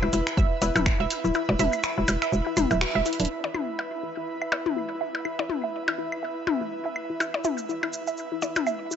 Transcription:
Already playing: analog synth pad E4 B4 E5 B5, synth texture B4
0.02 fm bass E1, synth pluck E4, claves, percussion blips
0.13 fm bass E1, synth pluck E4, closed hi-hat, cabasa
0.27 finger snap, cabasa
0.37 fm bass E1, synth pluck E5, kick, cabasa
0.62 fm bass E1, synth stab B3 E4 B4, synth pluck E4, closed hi-hat, percussion blips, cabasa
0.76 fm bass D1, synth pluck E4, high tom, cabasa, percussion blips
0.86 finger snap, kick, cabasa, claves
1.00 fm bass E1, synth pluck E5
1.10 closed hi-hat, cabasa
1.24 fm bass D1, synth pluck E4, cabasa
1.34 synth pluck E4, cabasa, percussion blips
1.49 fm bass E1, percussion blips
1.59 fm bass E1, synth pluck E5, closed hi-hat, high tom, cabasa
1.73 cabasa, claves
1.83 synth pluck E4, finger snap, cabasa
1.98 fm bass E1, synth pluck E4
2.08 fm bass E1, closed hi-hat, cabasa, percussion blips
2.22 synth pluck E5, finger snap, cabasa
2.32 fm bass E1, cabasa
2.46 synth pluck E4
2.57 fm bass E1, synth pluck E4, closed hi-hat, high tom, cabasa, claves
2.71 fm bass D1, synth pluck E5, cabasa, percussion blips
2.81 synth pluck F#4, finger snap, cabasa
2.95 fm bass E1, synth pluck E5
3.06 synth pluck E4, closed hi-hat, cabasa
3.13 closed hi-hat
3.20 fm bass D1, synth pluck D4, closed hi-hat, cabasa
3.25 closed hi-hat
3.30 synth texture E5
3.44 synth pluck E4, percussion blips
3.54 synth pluck E4, high tom, claves
3.79 synth pluck E5, percussion blips
4.03 synth pluck E4
4.17 synth pluck E4
4.42 synth pluck E5, claves
4.52 synth stab B3 E4 B4, percussion blips
4.66 synth pluck E4, high tom
4.77 synth pluck E4
5.01 synth pluck E5
5.15 percussion blips
5.25 synth pluck E4, claves
5.39 synth pluck E4, percussion blips
5.50 high tom
5.64 synth pluck E5
5.88 synth pluck E4, percussion blips
5.98 synth pluck E4
6.12 claves
6.23 synth stab B3 E4 B4, synth pluck E5
6.47 synth pluck E4, high tom, percussion blips
6.61 synth pluck E4
6.85 synth pluck E5
6.96 claves
7.10 synth pluck E4
7.20 synth pluck E4, cabasa, percussion blips
7.34 percussion blips
7.44 synth pluck E5, high tom, cabasa
7.58 cabasa
7.69 synth pluck E4, cabasa
7.83 synth pluck E4, claves, percussion blips
7.93 cabasa
8.07 synth pluck E5, cabasa
8.18 cabasa
8.32 synth pluck E4
8.42 synth stab B3 E4 B4, synth pluck E4, percussion blips, cabasa
8.56 high tom, cabasa, percussion blips
8.67 synth pluck E5, cabasa, claves
8.91 synth pluck E4, cabasa

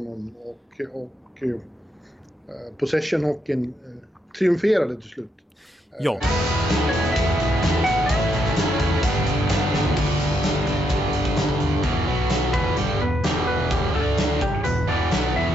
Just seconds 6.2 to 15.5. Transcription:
6.20 fingered electric bass E1, overdriven electric guitar E3 G#3, tonewheel organ B3 E4 G#4, electric slide guitar B4, kick, crash
6.25 overdriven electric guitar B3 E4
6.46 fingered electric bass E1, overdriven electric guitar G#3 B3 E4, closed hi-hat
6.58 closed hi-hat
6.69 fingered electric bass D2, overdriven electric guitar E3 G#3 B3 E4, snare, closed hi-hat
6.89 fingered electric bass E1, distorted electric guitar E4, electric slide guitar C#5, closed hi-hat
6.94 distorted electric guitar G#3 B3
7.05 closed hi-hat
7.12 fingered electric bass E2, overdriven electric guitar E3, electric slide guitar E5, kick, closed hi-hat
7.17 overdriven electric guitar G#3 B3 E4
7.27 closed hi-hat
7.38 fingered electric bass B1, overdriven electric guitar G#3 B3 E4, closed hi-hat
7.63 fingered electric bass E2, overdriven electric guitar E3 G#3 B3 E4, kick, snare, closed hi-hat
7.84 fingered electric bass A1, overdriven electric guitar B3 E4, electric slide guitar F#5, closed hi-hat
7.88 overdriven electric guitar G#3
8.06 fingered electric bass A1, overdriven electric guitar A2 E3, tonewheel organ C#4 E4 A4, electric slide guitar E5, kick, closed hi-hat
8.10 overdriven electric guitar A3 C#4 E4
8.21 closed hi-hat
8.31 fingered electric bass A1, overdriven electric guitar A3 C#4 E4, closed hi-hat
8.45 snare
8.55 fingered electric bass F#1, overdriven electric guitar E3 A3 C#4 E4, snare, closed hi-hat
8.80 fingered electric bass E2, distorted electric guitar A3 C#4 E4, kick, closed hi-hat
9.02 fingered electric bass G1, overdriven electric guitar G2 D3 G3 B3 D4, tonewheel organ B3 G4 A4, kick, closed hi-hat
9.15 closed hi-hat
9.25 fingered electric bass G1, overdriven electric guitar B3 D4, closed hi-hat
9.29 overdriven electric guitar G3
9.49 distorted electric guitar G2, fingered electric bass G2, overdriven electric guitar D3 G3 B3 D4, kick, snare, closed hi-hat
9.73 fingered electric bass G1, overdriven electric guitar G3 B3 D4, snare
9.85 floor tom
9.96 fingered electric bass G1, overdriven electric guitar G2 D3 G3 B3, kick, crash
10.00 overdriven electric guitar D4
10.20 fingered electric bass G1, closed hi-hat
10.43 fingered electric bass G1, snare, closed hi-hat
10.67 fingered electric bass G1, overdriven electric guitar G2 D3 G3 B3 D4, closed hi-hat
10.89 fingered electric bass G1, distorted electric guitar G2 D3 G3, kick, closed hi-hat
11.13 fingered electric bass G1, closed hi-hat
11.25 kick, snare
11.37 fingered electric bass G1, snare, closed hi-hat
11.49 kick
11.60 fingered electric bass D#2, closed hi-hat
11.83 fingered electric bass E1, overdriven electric guitar E2 B2 E3, kick, closed hi-hat
12.06 fingered electric bass B1, overdriven electric guitar B2 F#3 B3
12.30 snare, closed hi-hat
12.53 fingered electric bass E1, overdriven electric guitar E2 B2 E3, electric slide guitar B4, kick
12.77 fingered electric bass G1, overdriven electric guitar G2 D3 G3, electric slide guitar G4, closed hi-hat
13.00 fingered electric bass E1, overdriven electric guitar E2 B2, electric slide guitar B4
13.24 fingered electric bass E1, overdriven electric guitar E2 B2 E3, electric slide guitar G4, snare, closed hi-hat
13.47 electric slide guitar B4
13.71 electric slide guitar G4, kick, closed hi-hat
13.94 fingered electric bass D2, overdriven electric guitar D3 A3 D4, electric slide guitar A4
14.18 snare, closed hi-hat
14.41 electric slide guitar G4, muted overdriven electric guitar stroke, muted fingered electric bass stroke, muted distorted electric guitar stroke, kick
14.64 fingered electric bass E1, overdriven electric guitar E2 B2, electric slide guitar B4, closed hi-hat
14.87 fingered electric bass E1, overdriven electric guitar E2 B2 E3, electric slide guitar D5
15.11 fingered electric bass B1, overdriven electric guitar B2 F#3 B3, snare, closed hi-hat
15.34 fingered electric bass E1, overdriven electric guitar E2 B2 E3, electric slide guitar E5

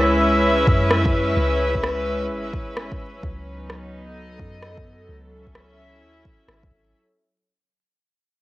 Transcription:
Already playing: 808-style bass C#2, string section G#3 C#4 E4 B4 E5
0.67 808-style bass F#2, kick
0.91 cross-stick
1.05 kick
1.37 808-style bass C#2
1.75 kick
1.84 cross-stick
2.30 808-style bass G#1
2.54 kick
2.77 cross-stick
2.92 kick
3.23 808-style bass C#2, string section F#3, kick
3.45 string section B3
3.57 string section D#4
3.70 cross-stick
4.10 string section A4 D#5
4.39 808-style bass F#2, kick
4.62 cross-stick
4.77 kick
5.09 808-style bass C#2
5.26 string section C#4
5.39 string section E5
5.47 kick
5.54 string section E4, cross-stick
6.02 808-style bass D#2
6.25 kick
6.48 808-style bass G#1, cross-stick
6.63 kick
6.71 808-style bass G#1

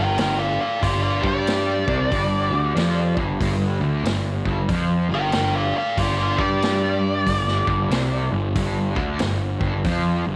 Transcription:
Already playing: picked electric bass G1, overdriven electric guitar G2, lead electric guitar A#4 G5
0.00 lead electric guitar A#4
0.17 picked electric bass G1, overdriven electric guitar G2, lead electric guitar A#4 G5, snare, open hi-hat
0.39 lead electric guitar A4 D5 F5
0.61 lead electric guitar A4 D5 F5
0.82 picked electric bass G1, overdriven electric guitar G2, lead electric guitar F4 G4 D5, kick, open hi-hat
1.02 lead electric guitar F4 D5
1.22 picked electric bass G2, overdriven electric guitar G3, lead electric guitar G4, kick
1.27 lead electric guitar D5
1.47 snare, open hi-hat
1.87 picked electric bass C2, overdriven electric guitar C3, kick
2.11 picked electric bass G1, overdriven electric guitar G2, kick, open hi-hat
2.50 picked electric bass D2, overdriven electric guitar D3
2.76 picked electric bass F2, overdriven electric guitar F3, snare, open hi-hat
3.17 picked electric bass G1, overdriven electric guitar G2, kick
3.40 picked electric bass G1, overdriven electric guitar G2, kick, open hi-hat
3.80 picked electric bass D2, overdriven electric guitar D3
4.04 picked electric bass G1, overdriven electric guitar G2, snare, open hi-hat
4.45 picked electric bass G1, overdriven electric guitar G2, kick
4.69 picked electric bass F2, overdriven electric guitar F3, kick, open hi-hat
5.09 picked electric bass G1, overdriven electric guitar G2, lead electric guitar A#4
5.14 lead electric guitar A#4 G5
5.32 picked electric bass G1, overdriven electric guitar G2, lead electric guitar A#4 G5, snare, open hi-hat
5.37 lead electric guitar A#4
5.55 lead electric guitar A4 D5 F5
5.77 lead electric guitar A4 D5 F5
5.97 picked electric bass G1, overdriven electric guitar G2, lead electric guitar F4 D5, kick, open hi-hat
6.02 lead electric guitar G4
6.18 lead electric guitar F4 D5
6.22 lead electric guitar F4
6.38 picked electric bass G2, overdriven electric guitar G3, lead electric guitar D5, kick
6.42 lead electric guitar G4
6.62 snare, open hi-hat
7.27 picked electric bass G1, overdriven electric guitar G2, kick, open hi-hat
7.48 snare
7.67 picked electric bass G1, overdriven electric guitar G2, kick
7.89 picked electric bass C2, overdriven electric guitar C3, snare, open hi-hat
8.31 picked electric bass G1, overdriven electric guitar G2
8.55 picked electric bass G1, overdriven electric guitar G2, kick, open hi-hat
8.95 picked electric bass D2, overdriven electric guitar D3, kick
9.19 picked electric bass G1, overdriven electric guitar G2, snare, open hi-hat
9.60 picked electric bass G1, overdriven electric guitar G2, kick
9.84 picked electric bass F2, overdriven electric guitar F3, kick, open hi-hat
10.26 picked electric bass G1, overdriven electric guitar G2

